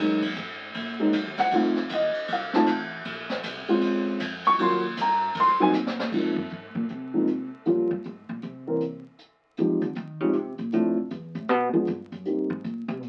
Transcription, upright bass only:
Already playing: F#2
0.36 G#2
0.75 A#2
1.13 F#2
1.25 D#2
1.38 C#2
1.52 F2
1.90 D#2
2.29 C2
2.67 A1
3.06 A#1
3.44 C2
3.68 muted upright bass stroke
3.82 C#2
4.20 F2
4.59 D#2
4.97 G2
5.35 G#2
5.47 F#2
5.60 D#2
5.72 A#2
6.13 A#2
6.36 G2
6.51 G#2
6.75 A#2
6.90 C3
7.67 A#2
7.91 G2
8.06 G#2
8.29 A#2
8.43 C3
9.58 F3
9.82 D3
9.96 D#3
10.20 C#3
10.35 C3
10.59 A#2
10.73 A2
10.97 C2
11.11 E2
11.35 A2
11.49 B2
11.73 G#2
11.88 G2
12.12 F#2
12.26 G2
12.50 G#2
12.64 A#2
12.88 C3
13.03 A#2

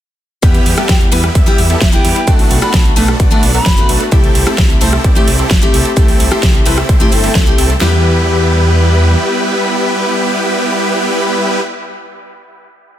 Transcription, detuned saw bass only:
0.43 E2
0.66 E2
0.89 E2
1.12 E2
1.35 E2
1.58 E2
1.81 E1
2.05 E2
2.28 B1
2.51 B1
2.74 B1
2.97 B1
3.20 B1
3.43 B1
3.66 F#1
3.89 B1
4.12 C2
4.35 C2
4.58 C2
4.81 C2
5.04 C2
5.28 C2
5.51 G1
5.74 C2
5.97 C2
6.20 C2
6.43 C2
6.66 C2
6.89 C2
7.12 G1
7.35 C2
7.58 C2
7.82 E2

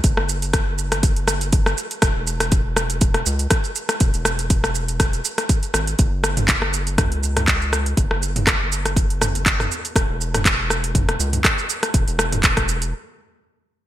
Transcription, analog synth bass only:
0.04 F#1
0.18 F#1
2.02 E1
2.16 E1
3.26 C#2
4.01 E1
4.14 E1
5.74 G#1
5.99 F#1
6.98 C#2
7.97 F#1
8.11 F#1
9.96 E1
10.09 E1
11.20 C#2
11.94 E1
12.07 E1

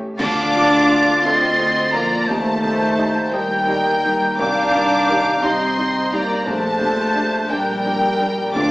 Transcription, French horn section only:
0.19 D4
1.24 C4
1.93 A#3
2.28 A3
3.33 G3
4.40 D5
5.44 C4
6.10 A#3
6.47 A3
7.49 G3
8.56 D4

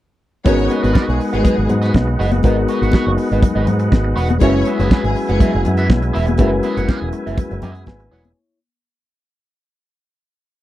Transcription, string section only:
0.46 C#4 C#5
0.83 B3 B4
1.07 G#3 G#4
1.33 G#3 G#4
4.41 C#4 C#5
4.79 B3 B4
5.04 G#3 G#4
5.29 G#3 G#4

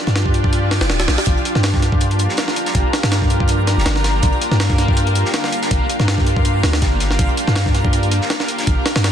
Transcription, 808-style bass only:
0.07 G2
0.81 F1
0.90 D1
1.08 A#1
1.27 G1
1.55 G2
2.75 G1
3.04 G2
3.78 F1
3.86 G1
4.23 G1
4.51 G2
5.71 G1
6.00 G2
6.64 D2
6.82 G1
7.19 G1
7.48 G2
8.67 G1
8.96 G2

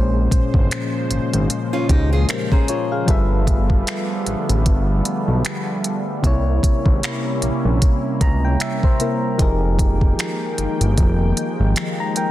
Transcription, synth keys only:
Already playing: A#2 G#3 C#4 C5
2.53 C#4 A#4
2.69 F4 C#5
2.92 G#4 F5
3.06 G3 F4 A4 B4
3.11 E5
6.22 C3 A#3 E4
6.27 C#5
8.22 A#5
8.45 G5
8.61 E5
8.84 C5
8.99 C3 A#3 E4 A#4
9.38 F3 D#4 G4 G#4
9.42 A#4
12.00 A#5
12.17 A#4 G5

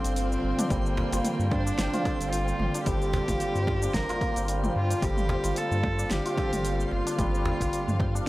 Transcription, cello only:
Already playing: C4
0.70 A#3
1.50 D4
2.31 F4
2.85 G4
3.94 A#4
4.77 F4
5.04 G4
5.58 A4
6.11 G4
6.92 F4

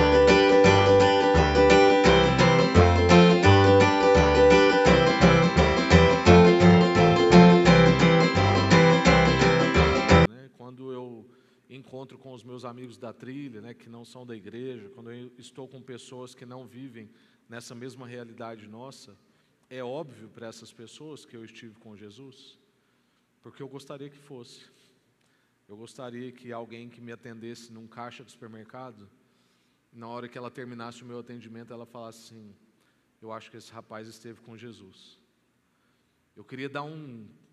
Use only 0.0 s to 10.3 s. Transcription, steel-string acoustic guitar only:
Already playing: G3 D4 G4 B4
0.12 D4 G4 B4
0.27 G3 D4 G4 B4
0.49 D4 G4 B4
0.64 G3 D4 G4 B4
0.86 D4 G4 B4
1.00 G3 D4 G4 B4
1.20 D4 G4 B4
1.35 G3 D4 G4 B4
1.55 D4 G4 B4
1.70 G3 D4 G4 B4
1.88 D4 G4 B4
2.04 C3 E3 G3 C4 E4 C5
2.23 G3 C4 E4 C5
2.38 C3 E3 G3 C4 E4 C5
2.58 C4 E4 C5
2.62 G3
2.75 A3 C4 F4 C5
2.95 C4 F4 C5
3.09 F3 A3 C4 F4 C5
3.29 C4 F4 C5
3.43 G3 D4 G4 B4
3.64 D4 G4 B4
3.80 G3 D4 G4 B4
4.00 D4 G4 B4
4.15 G3 D4 G4 B4
4.35 D4 G4 B4
4.50 G3 D4 G4 B4
4.69 D4 G4 B4
4.85 C3 E3 G3 C4 E4 C5
5.06 G3 C4 E4 C5
5.21 C3 E3 G3 C4 E4 C5
5.42 G3 C4 E4 C5
5.57 G3 C4 E4 C5
5.76 G3 C4 E4 C5
5.90 C3 E3 G3 C4 E4 C5
6.10 G3 C4 E4 C5
6.25 F3 A3 C4 F4 C5
6.45 C4 F4 C5
6.60 F3 A3 C4 F4 C5
6.81 C4 F4 C5
6.95 A3 C4 F4 C5
7.16 C4 F4 C5
7.32 F3 A3 C4 F4 C5
7.50 C4 F4 C5
7.65 C3 E3 G3 C4 E4 C5
7.86 G3 C4 E4 C5
7.99 C3 E3 G3 C4 E4 C5
8.20 G3 C4 E4 C5
8.35 G3 C4 E4 C5
8.55 G3 C4 E4 C5
8.70 C3 E3 G3 C4 E4 C5
8.90 G3 C4 E4 C5
9.05 C3 E3 G3 C4 E4 C5
9.25 G3 C4 E4 C5
9.39 C3 E3 G3 C4 E4 C5
9.59 C4 E4 C5
9.64 G3
9.74 G3 C4 E4 C5
9.95 G3 C4 E4 C5
10.08 C3 E3 G3 C4 E4 C5

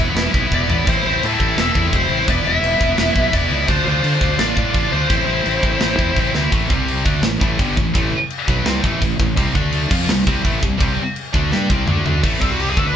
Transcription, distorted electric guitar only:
0.00 B3 E4
0.09 B3 E4
0.16 B3 E4
0.24 B3 E4
0.32 B3 E4
0.39 B3 E4
0.47 B3 E4
0.54 B3 E4
0.62 B3 E4
0.69 B3 E4
0.77 B3 E4
0.86 C4 E4
0.93 C4 E4
1.01 C4 E4
1.09 C4 E4
1.17 C4 E4
1.25 C4 E4
1.33 C4 E4
1.40 C4 E4
1.47 C4 E4
1.56 C4 E4
1.64 C4 E4
1.72 C4 E4
1.79 C4 E4
1.87 C4 E4
1.95 C4 E4
2.03 C4 E4
2.10 C4 E4
2.19 C4 E4
2.27 B3 E4
2.33 B3 E4
2.42 B3 E4
2.50 B3 E4
2.58 B3 E4
2.66 B3 E4
2.74 B3 E4
2.81 B3 E4
2.90 B3 E4
2.98 B3 E4
3.06 B3 E4
3.13 B3 E4
3.21 B3 E4
3.29 B3 E4
3.37 B3 E4
3.45 B3 E4
3.52 B3 E4
3.61 B3 E4
3.69 D4 F4
3.76 D4 F4
3.85 D4 F4
3.91 D4 F4
4.00 D4 F4
4.08 D4 F4
4.16 D4 F4
4.24 D4 F4
4.32 D4 F4
4.40 D4 F4
4.47 D4 F4
4.55 D4 F4
4.63 D4 F4
4.70 D4 F4
4.79 D4 F4
4.86 D4 F4
4.94 D4 F4
5.02 D4 F4
5.09 C4 E4
5.17 C4 E4
5.25 C4 E4
5.34 C4 E4
5.42 C4 E4
5.49 C4 E4
5.57 C4 E4
5.64 C4 E4
5.73 C4 E4
5.80 C4 E4
5.89 C4 E4
5.97 C4 E4
6.04 C4 E4
6.12 C4 E4
6.20 C4 E4
6.28 C4 E4
6.36 C4 E4
6.44 C4 E4
6.52 A2 E3 A3
6.69 C3 G3 C4
7.05 D3 A3 D4
7.22 A2 E3
7.40 A2 E3 A3
7.58 G2 D3 G3
7.77 A2 E3
7.94 A2 E3 A3
8.47 B2 F#3 B3
8.65 C3 G3 C4
8.83 A2 E3 A3
9.00 A2 E3
9.19 A2 E3
9.36 C3 G3 C4
9.54 D3 A3 D4
9.91 F3 C4 F4
10.09 C3 G3
10.27 C3 G3 C4
10.44 A2 E3 A3
10.62 C3 G3
10.78 C3 G3 C4
11.34 D3 A3 D4
11.51 G3 D4 G4
11.69 C3 G3 C4
11.87 D3 A3 D4
12.04 D3 A3 D4
12.22 A2 E3 A3
12.40 C3 G3 C4
12.76 D3 A3 D4

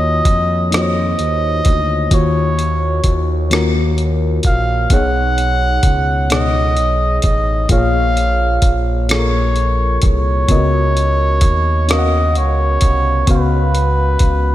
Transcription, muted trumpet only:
Already playing: D#5
0.74 D#5
2.14 C#5
4.46 F5
4.92 F#5
6.32 D#5
7.25 D#5
7.71 F5
9.12 C#5
10.05 C#5
11.92 D#5
12.38 C#5
13.30 B4

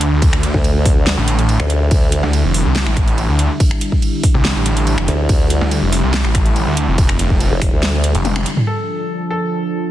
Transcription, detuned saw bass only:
Already playing: D2
0.12 D2
1.17 A1
2.23 D2
2.44 F1
2.65 C2
2.87 A1
3.29 D2
4.34 C2
4.56 A1
4.98 F1
5.61 D2
5.82 F1
6.03 C2
6.25 A1
6.67 D2
6.88 F1
8.15 F1

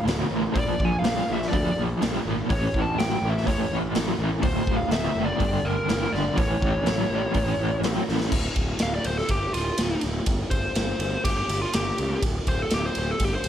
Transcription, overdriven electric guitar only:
0.07 D2 B2
0.31 D2 A2
0.55 A#2 F3
0.80 A#2 F3
1.04 A#2 G3
1.27 A#2 F3
1.52 A#2 F3
1.77 A#2 F3
2.01 A#2 G3
2.26 A#2 F3
2.49 A2 E3
2.75 A2 E3
2.98 A2 F#3
3.22 A2 E3
3.46 A2 E3
3.71 A2 E3
3.95 A2 F#3
4.18 A2 E3
4.41 D2 A2
4.66 D2 A2
4.92 D2 B2
5.16 D2 A2
5.39 G2 D3
5.65 G2 D3
5.88 G2 E3
6.11 G2 D3
6.35 A2 E3
6.61 A2 E3
6.86 A2 F#3
7.10 A2 E3
7.34 A2 E3
7.59 A2 E3
7.84 A2 F#3
8.08 A2 E3

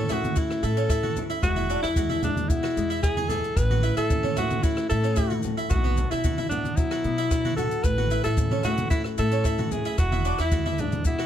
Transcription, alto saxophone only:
Already playing: A4
0.12 F#4
0.38 E4
0.64 A4
1.43 F#4
1.83 E4
2.24 D4
2.49 E4
3.03 G#4
3.28 A4
3.57 B4
3.97 A4
4.38 F#4
4.63 E4
4.89 A4
5.69 F#4
6.11 E4
6.49 D4
6.76 E4
7.56 A4
7.84 B4
8.24 A4
8.64 F#4
8.90 E4
9.19 A4
9.71 G#4
9.99 F#4
10.41 E4
10.80 D4
11.06 E4

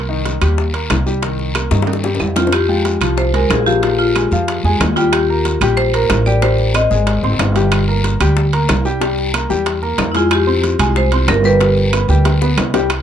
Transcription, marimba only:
2.37 F4
2.53 G4
3.18 C5
3.34 A#4
3.51 G#4
3.67 G4
3.99 F4
4.96 F4
5.12 G4
5.77 C5
5.94 A#4
6.26 D5
6.42 C5
6.75 D#5
10.12 E4
10.17 F4
10.33 G4
10.97 C5
11.29 A#4
11.45 B4

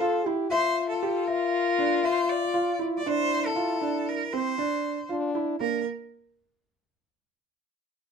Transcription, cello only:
Already playing: C5
0.50 C5
0.89 A4
1.27 A#4
2.04 C5
2.29 D5
2.97 D5
3.07 C5
3.46 A4
4.08 A#4
4.33 C5
5.60 A#4

